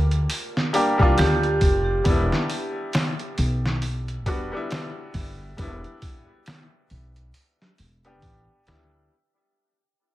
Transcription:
Already playing: upright bass D2, upright piano G3 A#3 D4 F4
0.11 closed hi-hat
0.30 open hi-hat
0.57 snare
0.73 upright piano G3 A#3 D4 G4, open hi-hat
0.98 upright bass C2, upright piano G3 A#3 D4, kick
1.02 upright piano F4
1.18 upright bass D2, vibraphone G4, snare, open hi-hat
1.43 closed hi-hat
1.61 upright bass F1, kick, open hi-hat
2.04 upright bass E1, upright piano G3 B3 D4, kick, open hi-hat
2.09 upright piano E4
2.32 snare
2.50 open hi-hat
2.93 snare, open hi-hat
3.19 closed hi-hat
3.38 upright bass B1, open hi-hat
3.66 snare
3.82 open hi-hat
4.08 closed hi-hat
4.26 upright bass E1, upright piano G3 B3 D4 F#4, kick, open hi-hat
4.52 upright piano G3 B3 D4
4.56 upright piano E4
4.71 snare, open hi-hat
5.14 upright bass G1, kick, open hi-hat
5.57 upright bass E1, upright piano G3 B3 D4, kick, open hi-hat
5.62 upright piano E4
5.84 closed hi-hat
6.02 kick, open hi-hat
6.46 snare, open hi-hat
6.90 upright bass B1, open hi-hat
7.16 closed hi-hat
7.34 open hi-hat
7.62 snare
7.78 upright bass E1, open hi-hat
8.05 upright piano G3 B3 D4 G4, closed hi-hat
8.22 upright bass A1, kick, open hi-hat
8.67 upright bass D2, upright piano G3 B3 D4 E4, snare, open hi-hat

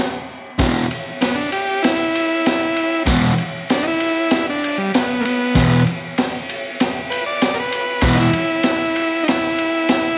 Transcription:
0.58 distorted electric guitar E2 B2 E3, kick, snare, ride
0.91 ride
1.21 transistor combo organ B3, snare, ride
1.35 transistor combo organ D4
1.52 transistor combo organ G4, ride
1.83 transistor combo organ E4, snare, ride
2.15 ride
2.46 snare, ride
2.76 ride
3.06 distorted electric guitar E2 B2 E3, kick, snare, ride
3.38 ride
3.70 transistor combo organ D4, snare, ride
3.83 transistor combo organ D#4
3.87 transistor combo organ E4
4.00 ride
4.31 snare, ride
4.50 transistor combo organ D4
4.64 ride
4.78 transistor combo organ G3
4.94 transistor combo organ B3, snare, ride
5.21 transistor combo organ A#3
5.25 transistor combo organ B3, ride
5.55 distorted electric guitar E2 B2 E3, kick, snare, ride
5.87 ride
6.18 snare, ride
6.49 ride
6.80 snare, ride
7.10 transistor combo organ B4, ride
7.26 transistor combo organ D5
7.42 snare, ride
7.54 transistor combo organ A#4
7.59 transistor combo organ B4
7.72 ride
8.01 distorted electric guitar E2 B2 E3, kick, snare, ride
8.15 transistor combo organ D#4
8.20 transistor combo organ E4
8.33 ride
8.63 snare, ride
8.96 ride
9.23 transistor combo organ D#4
9.28 transistor combo organ E4, snare, ride
9.59 ride
9.89 snare, ride

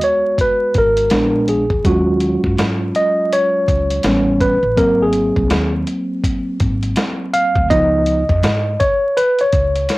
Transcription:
Already playing: tine electric piano G#3 B3 F#4
0.01 tine electric piano C#5, closed hi-hat
0.38 tine electric piano B4, kick, closed hi-hat
0.74 upright bass G#1, tine electric piano A#4, kick, closed hi-hat
0.97 closed hi-hat
1.10 upright bass A#1, tine electric piano G#3 B3 D4, snare, closed hi-hat
1.48 tine electric piano G#4, closed hi-hat
1.70 upright bass E2, kick
1.84 upright bass D#2, tine electric piano F#3 G#3 C#4 F4 F#4, kick, closed hi-hat
2.20 closed hi-hat
2.44 upright bass F#2, kick
2.57 upright bass G#2, snare, closed hi-hat
2.95 tine electric piano D#5, closed hi-hat
3.33 tine electric piano C#5, closed hi-hat
3.68 upright bass C#2, kick, closed hi-hat
3.91 closed hi-hat
4.03 upright bass A1, tine electric piano G3 B3 C#4, snare, closed hi-hat
4.41 tine electric piano B4, kick, closed hi-hat
4.63 upright bass A1
4.76 upright bass G#1, tine electric piano F#3 A#3 C4 A#4, kick, closed hi-hat
5.02 tine electric piano G#4
5.13 closed hi-hat
5.36 upright bass C2, kick
5.50 upright bass D#2, snare, closed hi-hat
5.87 closed hi-hat
6.24 kick, closed hi-hat
6.60 upright bass G#1, kick, closed hi-hat
6.83 closed hi-hat
6.96 snare, closed hi-hat
7.33 tine electric piano F5, closed hi-hat
7.55 upright bass D2, kick
7.70 upright bass C#2, tine electric piano F3 B3 D#4 D#5, kick, closed hi-hat
8.06 closed hi-hat
8.29 upright bass F2, kick
8.43 upright bass G#2, snare, closed hi-hat
8.80 tine electric piano C#5, kick, closed hi-hat
9.17 tine electric piano B4, closed hi-hat
9.39 tine electric piano C#5, closed hi-hat
9.53 upright bass C#2, kick, closed hi-hat
9.76 closed hi-hat
9.89 snare, closed hi-hat

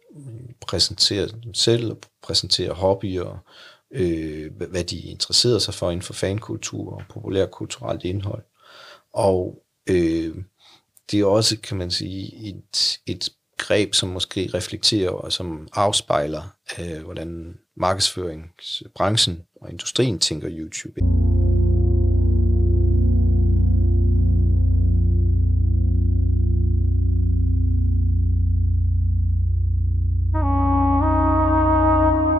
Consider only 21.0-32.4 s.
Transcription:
Already playing: synth drone A#1 F2
30.34 duduk D#4
30.43 duduk C#4
31.02 duduk D#4
32.14 synth drone A#1 F2, duduk F4

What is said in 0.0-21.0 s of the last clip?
øh, præsentere dem selv, præsentere hobbyer, øh, hvad de interesserede sig for inden for fankultur og populærkulturelt indhold. Og øh, det er også, kan man sige, et, et greb, som måske reflekterer og som afspejler, øh, hvordan markedsføringsbranchen og industrien tænker YouTube.